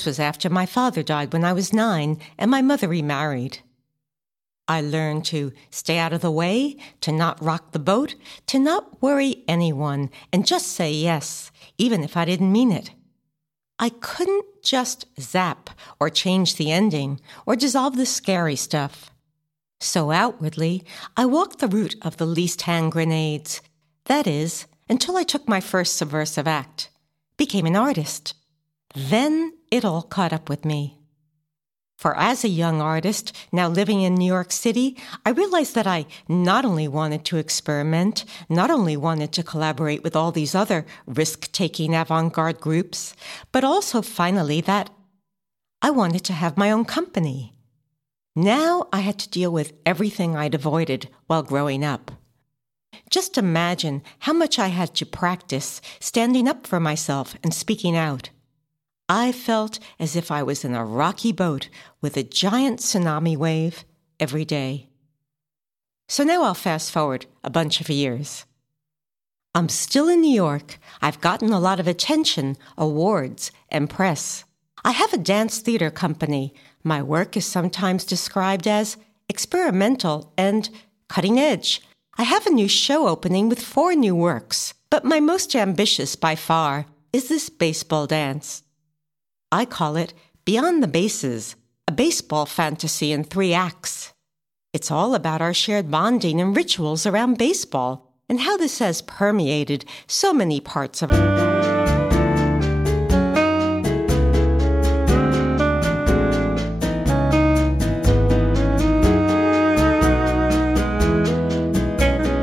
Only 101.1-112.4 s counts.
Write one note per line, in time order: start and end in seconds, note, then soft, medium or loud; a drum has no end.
101.10 101.82 G2 medium
101.10 102.08 G2 medium
101.10 101.26 F3 medium
101.10 101.27 B3 medium
101.10 102.86 D4 loud
101.10 101.27 E4 medium
101.10 kick medium
101.10 cross-stick medium
101.10 snare soft
101.10 shaker medium
101.36 102.07 F3 medium
101.36 102.07 B3 medium
101.36 102.07 E4 medium
101.36 101.51 F4 medium
101.36 snare soft
101.36 shaker soft
101.50 101.63 G4 medium
101.61 101.99 A4 medium
101.61 snare soft
101.86 101.98 D2 medium
101.86 kick soft
101.86 cross-stick medium
101.86 snare soft
101.86 shaker medium
101.98 102.13 B4 loud
102.10 103.06 D2 medium
102.10 103.07 D3 medium
102.10 102.60 F3 medium
102.10 102.60 B3 medium
102.10 102.60 E4 medium
102.10 102.61 A4 loud
102.10 kick medium
102.10 snare soft
102.10 shaker medium
102.36 snare soft
102.36 shaker soft
102.60 102.97 G4 medium
102.60 cross-stick medium
102.60 snare soft
102.85 103.80 A3 medium
102.85 103.80 G#4 medium
102.85 kick soft
102.85 snare soft
102.85 shaker medium
103.10 103.80 F#2 medium
103.10 104.06 F#3 medium
103.10 103.34 C#4 medium
103.10 kick medium
103.10 snare soft
103.10 shaker medium
103.34 103.81 D#4 loud
103.34 cross-stick medium
103.34 snare soft
103.34 shaker soft
103.59 snare soft
103.84 103.95 C#2 medium
103.84 104.29 A3 medium
103.84 104.30 E4 medium
103.84 104.30 G#4 medium
103.84 kick soft
103.84 snare soft
103.84 shaker medium
104.08 105.03 C#2 medium
104.08 105.05 C#3 medium
104.08 104.62 B3 medium
104.08 kick medium
104.08 cross-stick medium
104.08 snare soft
104.08 shaker medium
104.33 105.06 A3 medium
104.33 105.06 E4 medium
104.33 105.06 G#4 medium
104.33 snare soft
104.33 shaker soft
104.59 105.09 C#4 medium
104.59 snare soft
104.83 kick soft
104.83 snare soft
104.83 shaker medium
105.07 105.78 D2 medium
105.07 106.04 D3 medium
105.07 105.28 G#3 medium
105.07 105.29 C4 medium
105.07 105.55 C4 loud
105.07 105.29 F#4 medium
105.07 kick medium
105.07 cross-stick medium
105.07 snare soft
105.07 shaker medium
105.32 106.02 G#3 medium
105.32 106.02 C4 soft
105.32 106.03 F#4 medium
105.32 snare soft
105.32 shaker soft
105.57 105.81 D4 loud
105.57 snare soft
105.82 105.93 A1 medium
105.82 106.78 D4 medium
105.82 kick soft
105.82 cross-stick medium
105.82 snare soft
105.82 shaker medium
106.06 107.01 A1 medium
106.06 107.03 A2 medium
106.06 106.56 G#3 medium
106.06 106.56 C4 medium
106.06 106.57 F#4 medium
106.06 kick medium
106.06 snare soft
106.06 shaker medium
106.31 snare soft
106.31 shaker soft
106.56 cross-stick medium
106.56 snare soft
106.81 107.76 E3 medium
106.81 107.76 B3 medium
106.81 107.76 D#4 medium
106.81 kick soft
106.81 snare soft
106.81 shaker medium
107.03 107.76 C#2 medium
107.03 108.03 C#3 medium
107.03 108.99 B4 soft
107.03 108.98 D#5 soft
107.03 kick medium
107.03 snare soft
107.03 shaker medium
107.08 107.30 C#4 medium
107.08 109.00 C#5 soft
107.08 109.01 G#5 soft
107.31 107.77 D#4 loud
107.31 cross-stick medium
107.31 snare soft
107.31 shaker soft
107.55 snare soft
107.55 shaker medium
107.80 107.91 G#1 medium
107.80 108.25 E3 medium
107.80 108.25 B3 medium
107.80 108.26 D#4 medium
107.80 kick soft
107.80 snare soft
107.80 shaker medium
108.04 108.99 G#1 medium
108.04 109.01 G#2 medium
108.04 108.58 B3 medium
108.04 kick medium
108.04 cross-stick medium
108.04 snare soft
108.04 shaker medium
108.29 109.02 E3 medium
108.29 109.02 B3 medium
108.29 109.02 D#4 medium
108.29 snare soft
108.29 shaker soft
108.54 108.82 C#4 loud
108.54 snare soft
108.78 110.80 D#4 loud
108.78 kick soft
108.78 snare soft
108.78 shaker medium
109.00 109.73 F#2 medium
109.00 109.99 F#3 medium
109.00 109.18 A3 medium
109.00 109.18 E4 medium
109.00 109.98 F#4 soft
109.00 109.99 G#4 soft
109.00 109.18 G#4 medium
109.00 kick medium
109.00 cross-stick medium
109.00 snare soft
109.00 shaker medium
109.06 110.01 F#5 soft
109.27 109.98 A3 medium
109.27 109.78 G#4 loud
109.27 109.98 G#4 medium
109.27 snare soft
109.27 shaker soft
109.52 snare soft
109.77 109.88 C#2 medium
109.77 110.03 A4 medium
109.77 kick soft
109.77 cross-stick medium
109.77 snare soft
109.77 shaker medium
109.99 110.96 B1 medium
109.99 110.98 B2 medium
109.99 110.51 F#3 medium
109.99 110.51 A3 medium
109.99 110.97 D#4 medium
109.99 110.63 F#4 medium
109.99 110.98 A4 medium
109.99 110.99 B4 medium
109.99 kick medium
109.99 snare soft
109.99 shaker medium
110.03 110.51 D#4 medium
110.03 111.00 F#5 medium
110.25 snare soft
110.25 shaker soft
110.50 cross-stick medium
110.50 snare soft
110.50 shaker medium
110.75 111.70 G#3 medium
110.75 111.29 G#3 medium
110.75 111.70 B3 medium
110.75 111.71 D#4 medium
110.75 kick soft
110.75 snare soft
110.75 shaker medium
110.98 111.70 E2 medium
110.98 111.96 E3 medium
110.98 112.42 G#4 soft
110.98 112.42 B4 soft
110.98 112.42 D#5 soft
110.98 kick medium
110.98 snare soft
110.98 shaker medium
111.04 112.42 E4 soft
111.24 111.76 B3 medium
111.24 cross-stick medium
111.24 snare soft
111.24 shaker soft
111.49 snare soft
111.74 111.85 B1 medium
111.74 112.20 G#3 medium
111.74 112.20 B3 medium
111.74 112.20 D#4 medium
111.74 kick soft
111.74 snare soft
111.74 shaker medium
111.99 112.42 B1 medium
111.99 112.42 B2 medium
111.99 112.16 C#4 loud
111.99 kick medium
111.99 cross-stick medium
111.99 snare soft
111.99 shaker medium
112.19 112.28 D#4 medium
112.23 112.42 G#3 medium
112.23 112.42 B3 medium
112.23 112.42 C#4 medium
112.23 112.42 D#4 medium
112.23 snare soft
112.23 shaker soft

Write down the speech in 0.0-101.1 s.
was after my father died when I was nine and my mother remarried. I learned to stay out of the way, to not rock the boat, to not worry anyone, and just say yes, even if I didn't mean it. I couldn't just zap or change the ending or dissolve the scary stuff. So outwardly, I walked the route of the least hand grenades. That is, until I took my first subversive act, became an artist. Then it all caught up with me. For as a young artist, now living in New York City, I realized that I not only wanted to experiment, not only wanted to collaborate with all these other risk taking avant garde groups, but also finally that I wanted to have my own company. Now I had to deal with everything I'd avoided while growing up. Just imagine how much I had to practice standing up for myself and speaking out. I felt as if I was in a rocky boat with a giant tsunami wave every day. So now I'll fast forward a bunch of years. I'm still in New York. I've gotten a lot of attention, awards, and press. I have a dance theater company. My work is sometimes described as experimental and cutting edge. I have a new show opening with four new works, but my most ambitious by far is this baseball dance. I call it Beyond the Bases, a baseball fantasy in three acts. It's all about our shared bonding and rituals around baseball and how this has permeated so many parts of